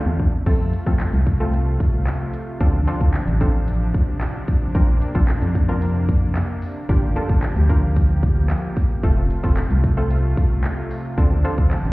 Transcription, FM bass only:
0.06 0.33 E2 medium
0.46 0.73 F2 loud
0.87 1.04 F2 medium
1.13 2.10 C2 medium
2.61 2.87 D2 loud
3.01 3.18 D2 medium
3.28 4.25 A1 medium
4.75 5.01 A#1 loud
5.15 5.33 A#1 medium
5.42 6.39 F2 medium
6.89 7.16 G1 loud
7.29 7.47 G1 medium
7.56 8.53 D2 medium
9.03 9.30 F1 loud
9.44 9.61 F1 medium
9.70 10.67 C2 medium
11.18 11.44 D2 loud
11.58 11.76 D2 medium
11.85 11.92 A1 medium

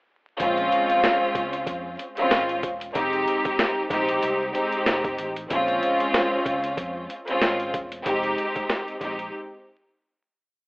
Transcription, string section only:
0.38 2.01 G#3 loud
0.38 2.01 C4 loud
0.38 2.01 C#4 loud
0.38 2.01 F4 loud
2.17 2.60 G#3 loud
2.17 2.60 C4 medium
2.17 2.60 C#4 medium
2.17 2.61 F4 loud
2.93 3.83 G#3 medium
2.93 3.83 C4 medium
2.93 3.84 D#4 medium
2.93 3.84 G4 loud
3.89 4.49 G#3 medium
3.89 4.50 C4 medium
3.89 4.50 D#4 medium
3.89 4.50 G4 loud
4.52 5.28 G#3 loud
4.52 5.28 C4 medium
4.52 5.29 D#4 medium
4.52 5.29 G4 loud
5.49 7.11 G#3 loud
5.49 7.12 C4 loud
5.49 7.12 C#4 loud
5.49 7.12 F4 loud
7.28 7.70 G#3 loud
7.28 7.71 C4 medium
7.28 7.71 C#4 medium
7.28 7.71 F4 loud
8.03 8.94 G#3 loud
8.03 8.94 C4 medium
8.03 8.94 D#4 medium
8.03 8.95 G4 loud
9.00 9.33 G#3 medium
9.00 9.33 C4 medium
9.00 9.33 D#4 medium
9.00 9.33 G4 loud

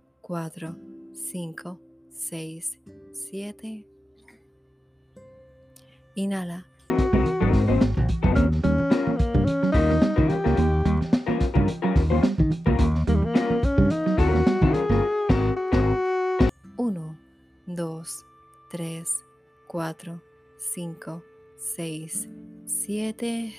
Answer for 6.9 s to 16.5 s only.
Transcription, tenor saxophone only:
6.90 8.05 F#4 loud
8.36 8.48 C#4 medium
8.64 9.19 C#4 medium
9.17 9.46 A#3 medium
9.45 9.72 C#4 medium
9.72 10.30 D#4 loud
10.28 11.12 G4 loud
13.09 13.17 A#3 medium
13.15 13.26 G3 medium
13.25 13.66 A#3 loud
13.65 13.93 C#4 medium
13.91 14.20 D#4 medium
14.18 14.75 F#4 loud
14.73 15.31 G#4 loud
15.29 15.56 F#4 loud
15.57 16.49 F#4 loud

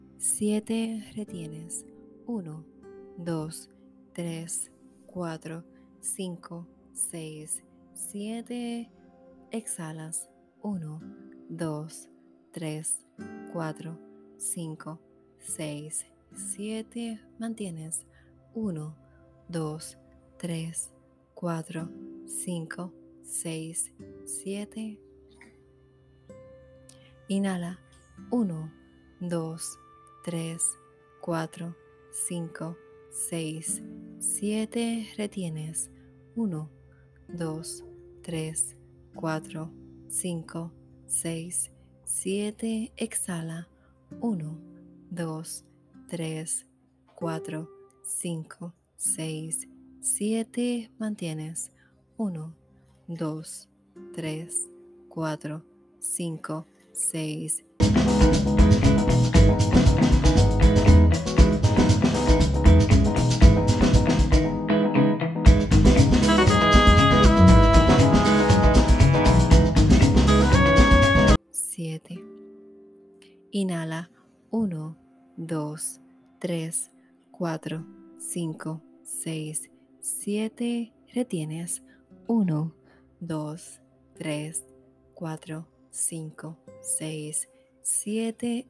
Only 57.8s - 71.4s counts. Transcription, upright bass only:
57.80 58.23 C#2 medium
58.32 58.54 C#2 medium
58.58 58.70 E2 medium
58.82 58.95 C#2 medium
59.07 59.20 B2 medium
59.21 muted upright bass stroke soft
59.35 59.46 G#1 loud
59.60 muted upright bass stroke soft
59.73 60.27 C#3 medium
60.36 60.79 G#1 medium
60.88 61.09 E2 medium
61.26 muted upright bass stroke soft
61.38 61.60 C#2 medium
61.77 62.31 C#2 medium
62.40 62.62 C#2 medium
62.66 62.77 E2 medium
62.92 63.03 C#2 medium
63.17 63.29 B2 medium
63.30 muted upright bass stroke soft
63.42 63.54 G#1 loud
63.67 muted upright bass stroke soft
63.80 64.34 C#3 medium
65.46 65.57 C#2 medium
65.71 65.83 G#1 medium
65.85 65.95 C#2 medium
65.96 muted upright bass stroke soft
66.09 66.63 C#2 medium
66.74 muted upright bass stroke soft
66.87 66.97 E2 medium
66.98 muted upright bass stroke soft
67.11 67.33 C#2 medium
67.37 67.47 F#2 medium
67.49 67.70 G#1 loud
67.74 67.86 G#1 medium
67.87 67.97 C#3 medium
68.13 68.87 C#2 medium
69.00 69.12 C#3 medium
69.13 muted upright bass stroke soft
69.26 69.37 B1 medium
69.51 69.63 C#2 medium
69.76 69.88 G#1 medium
69.90 70.00 C#2 medium
70.01 muted upright bass stroke soft
70.15 70.68 C#2 medium
70.78 muted upright bass stroke soft
70.91 71.01 E2 medium
71.02 muted upright bass stroke soft
71.15 71.36 C#2 loud

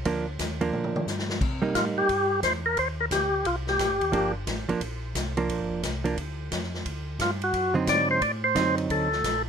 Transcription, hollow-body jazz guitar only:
0.06 0.25 F3 medium
0.06 0.25 A#3 medium
0.06 0.26 D4 medium
0.61 1.05 F3 medium
0.61 1.05 A#3 medium
0.61 1.05 D4 medium
1.62 2.06 G3 medium
1.62 2.06 A#3 medium
1.62 2.07 D#4 medium
4.12 4.32 F3 medium
4.12 4.33 A#3 medium
4.12 4.33 D4 medium
4.69 4.80 F3 medium
4.69 4.80 A#3 medium
4.69 4.80 D4 medium
5.37 5.81 F3 medium
5.37 5.81 A#3 medium
5.37 5.82 D4 medium
6.04 6.16 F3 medium
6.04 6.16 A#3 medium
6.04 6.16 D4 medium
7.74 8.19 D3 medium
7.74 8.19 F#3 medium
7.74 8.19 C4 medium
7.74 8.19 D#4 medium
8.55 9.07 D3 medium
8.55 9.07 F#3 medium
8.55 9.07 C4 medium
8.55 9.08 D#4 medium

